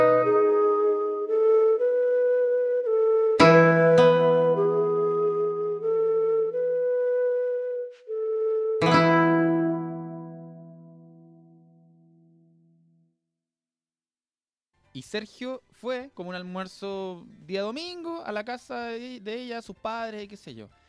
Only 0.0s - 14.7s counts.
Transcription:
Already playing: koto B2 D#4, bansuri B4
0.25 bansuri G#4
1.28 bansuri A4
1.79 bansuri B4
2.83 bansuri A4 B4
3.39 koto E3 E4, bansuri B4
3.98 koto B3
4.56 bansuri G#4
5.81 bansuri A4
6.53 bansuri B4
8.08 bansuri A4
8.82 koto E3
8.86 koto B3
8.91 koto E4, bansuri E4

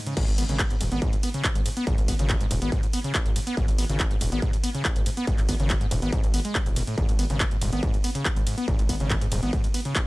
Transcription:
Already playing: synth drone G#2
0.07 acid bass C#3, closed hi-hat
0.17 analog synth bass G#1, acid bass G#2, kick, closed hi-hat, crash
0.28 analog synth bass G#1, acid bass G#2, closed hi-hat
0.38 acid bass B3, open hi-hat, ride
0.49 analog synth bass G#1, acid bass C#3, closed hi-hat
0.59 acid bass A2, kick, clap, closed hi-hat
0.70 acid bass G#2, closed hi-hat
0.81 analog synth bass D#1, acid bass G#2, open hi-hat, ride
0.92 analog synth bass G#1, acid bass B3, closed hi-hat
1.02 acid bass G#2, kick, closed hi-hat
1.13 acid bass G#2, closed hi-hat
1.23 acid bass B3, open hi-hat, ride
1.34 acid bass C#3, closed hi-hat
1.44 acid bass A2, kick, clap, closed hi-hat
1.55 analog synth bass G#1, acid bass G#2, closed hi-hat
1.66 acid bass G#2, open hi-hat, ride
1.77 acid bass B3, closed hi-hat
1.87 analog synth bass G#1, acid bass G#2, kick, closed hi-hat
1.98 analog synth bass G#1, acid bass G#2, closed hi-hat
2.08 acid bass B3, kick, open hi-hat, ride
2.19 analog synth bass G#1, acid bass C#3, closed hi-hat
2.30 acid bass A2, kick, clap, closed hi-hat
2.40 acid bass G#2, closed hi-hat
2.51 analog synth bass D#1, acid bass G#2, open hi-hat, ride
2.62 analog synth bass G#1, acid bass B3, closed hi-hat
2.72 acid bass G#2, kick, closed hi-hat
2.83 acid bass G#2, closed hi-hat
2.93 acid bass B3, open hi-hat, ride
3.04 acid bass C#3, closed hi-hat
3.15 acid bass A2, kick, clap, closed hi-hat
3.26 analog synth bass G#1, acid bass G#2, closed hi-hat
3.36 acid bass G#2, open hi-hat, ride
3.47 acid bass B3, closed hi-hat
3.57 analog synth bass G#1, acid bass G#2, kick, closed hi-hat
3.68 analog synth bass G#1, acid bass G#2, closed hi-hat
3.78 acid bass B3, open hi-hat, ride
3.89 analog synth bass G#1, acid bass C#3, closed hi-hat
4.00 acid bass A2, kick, clap, closed hi-hat
4.11 acid bass G#2, closed hi-hat
4.21 analog synth bass D#1, acid bass G#2, open hi-hat, ride
4.32 analog synth bass G#1, acid bass B3, closed hi-hat
4.42 acid bass G#2, kick, closed hi-hat
4.53 acid bass G#2, closed hi-hat
4.64 acid bass B3, open hi-hat, ride
4.75 acid bass C#3, closed hi-hat
4.85 acid bass A2, kick, clap, closed hi-hat
4.96 analog synth bass G#1, acid bass G#2, closed hi-hat
5.06 acid bass G#2, open hi-hat, ride
5.17 acid bass B3, closed hi-hat
5.27 analog synth bass G#1, acid bass G#2, kick, closed hi-hat
5.38 analog synth bass G#1, acid bass G#2, clap, closed hi-hat
5.49 acid bass B3, kick, open hi-hat, ride
5.60 analog synth bass G#1, acid bass C#3, closed hi-hat
5.70 acid bass A2, kick, clap, closed hi-hat
5.81 acid bass G#2, closed hi-hat
5.91 analog synth bass D#1, acid bass G#2, open hi-hat, ride
6.02 analog synth bass G#1, acid bass B3, closed hi-hat
6.12 acid bass G#2, kick, closed hi-hat
6.23 analog synth bass G#1, acid bass G#2, closed hi-hat
6.34 acid bass B3, open hi-hat, ride
6.45 acid bass G#3, closed hi-hat
6.55 acid bass G#2, kick, clap, closed hi-hat
6.66 analog synth bass D#1, acid bass G#2, closed hi-hat
6.76 acid bass B2, open hi-hat, ride
6.87 acid bass A2, closed hi-hat
6.98 analog synth bass G#1, acid bass G#2, kick, closed hi-hat
7.09 analog synth bass G#1, acid bass G#2, closed hi-hat
7.19 acid bass B3, open hi-hat, ride
7.30 analog synth bass G#1, acid bass C#3, closed hi-hat
7.40 acid bass A2, kick, clap, closed hi-hat
7.51 acid bass G#2, closed hi-hat
7.61 analog synth bass D#1, acid bass G#2, open hi-hat, ride
7.73 analog synth bass G#1, acid bass B3, closed hi-hat
7.83 acid bass G#2, kick, closed hi-hat
7.94 acid bass G#2, closed hi-hat
8.04 acid bass B3, open hi-hat, ride
8.15 acid bass C#3, closed hi-hat
8.25 acid bass A2, kick, clap, closed hi-hat
8.36 analog synth bass G#1, acid bass G#2, closed hi-hat
8.47 acid bass G#2, open hi-hat, ride
8.58 acid bass B3, closed hi-hat
8.68 analog synth bass G#1, acid bass G#2, kick, closed hi-hat
8.79 analog synth bass G#1, acid bass G#2, closed hi-hat
8.89 acid bass B3, kick, open hi-hat, ride
9.00 analog synth bass G#1, acid bass C#3, closed hi-hat
9.10 acid bass A2, kick, clap, closed hi-hat
9.21 acid bass G#2, closed hi-hat
9.32 analog synth bass D#1, acid bass G#2, open hi-hat, ride
9.43 analog synth bass G#1, acid bass B3, closed hi-hat
9.53 acid bass G#2, kick, closed hi-hat
9.64 acid bass G#2, closed hi-hat
9.74 acid bass B3, open hi-hat, ride
9.85 acid bass C#3, closed hi-hat
9.95 acid bass A2, kick, clap, closed hi-hat

